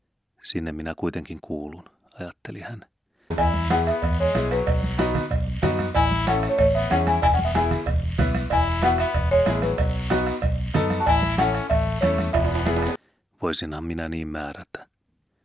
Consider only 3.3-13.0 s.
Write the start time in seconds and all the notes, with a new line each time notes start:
3.38 E2 E4 G#5, bombo low, bombo rim, cowbell, long guiro
3.54 high conga
3.70 B3 E4 G#4 F#5, bombo rim, cowbell, high conga, short guiro
3.87 B3 E5, bombo rim, short guiro
4.02 E2, bombo low, bombo rim, cowbell, high conga, long guiro
4.19 G#3 C#5, high conga
4.34 B1 B3 E4 G#4, bombo rim, cowbell, high conga, short guiro
4.51 F#3 B4, bombo rim, short guiro
4.67 B1, bombo low, bombo rim, cowbell, long guiro
4.83 high conga
4.98 B3 D#4 F#4, bombo rim, cowbell, high conga, short guiro
5.15 bombo rim, low conga, short guiro
5.31 B1, bombo low, bombo rim, cowbell, high conga, long guiro
5.47 high conga
5.62 F#2 B3 D#4 F#4, bombo rim, cowbell, high conga, low conga, short guiro
5.79 bombo rim, high conga, short guiro
5.95 A1 E4 G#5, bombo low, bombo rim, cowbell, long guiro
6.11 high conga
6.26 C#4 E4 A4 F#5, bombo rim, cowbell, high conga, short guiro
6.43 bombo rim, short guiro
6.49 A3 C#5
6.58 A1 A3 C#5, bombo low, bombo rim, cowbell, high conga, long guiro
6.75 B3 E5, high conga
6.90 E2 C#4 E4 G#4 F#5, bombo rim, cowbell, high conga, low timbale, short guiro
7.06 E4 G#5, bombo rim, high conga, short guiro
7.22 E1 E4 G#5, bombo low, bombo rim, cowbell, long guiro
7.34 C#4 F#5
7.39 high conga
7.45 B3 E5
7.54 B3 E4 G#4 G#5, bombo rim, cowbell, high conga, short guiro
7.71 bombo rim, low conga, short guiro
7.86 E1, bombo low, bombo rim, cowbell, high conga, long guiro
8.03 high conga
8.18 B1 B3 E4 B4, bombo low, bombo rim, cowbell, high conga, low conga, short guiro
8.35 bombo rim, high conga, short guiro
8.50 E1 E4 G#5, bombo low, bombo rim, cowbell, long guiro
8.82 B3 E4 F#4 F#5, bombo rim, cowbell, high conga, short guiro
8.98 B3 E5, bombo rim, short guiro
9.14 E1, bombo low, bombo rim, cowbell, high conga, long guiro
9.31 G#3 C#5, high conga
9.46 A1 B3 E4 G#4, bombo rim, cowbell, high conga, low timbale, short guiro
9.62 F#3 B4, bombo rim, high conga, short guiro
9.78 B1, bombo low, bombo rim, cowbell, long guiro
10.10 B3 D#4 F#4, bombo rim, cowbell, high conga, short guiro
10.26 bombo rim, short guiro
10.42 B1, bombo low, bombo rim, cowbell, high conga, long guiro
10.59 high conga
10.74 F#2 B3 D#4 A4, bombo rim, cowbell, high conga, low conga, short guiro
10.90 bombo rim, high conga, short guiro
11.00 F#4 A5
11.06 A1 E4 G#5, bombo low, bombo rim, cowbell, long guiro
11.22 high conga
11.37 C#4 E4 A4 F#5, bombo rim, cowbell, high conga, short guiro
11.55 bombo rim, short guiro
11.70 A1 A3 E5, bombo low, bombo rim, cowbell, high conga, long guiro
11.87 high conga
12.01 E2 A3 C#4 E4 A4 C#5, bombo rim, cowbell, high conga, short guiro
12.18 bombo rim, high conga, short guiro
12.33 E1 B3 E5, bombo low, bombo rim, cowbell, high timbale, long guiro
12.45 high timbale
12.55 high timbale
12.65 B3 E4 G#4, bombo rim, cowbell, high conga, short guiro
12.76 high timbale
12.82 bombo rim, short guiro
12.87 low timbale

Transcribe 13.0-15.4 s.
Voisinhan minä niin määrätä.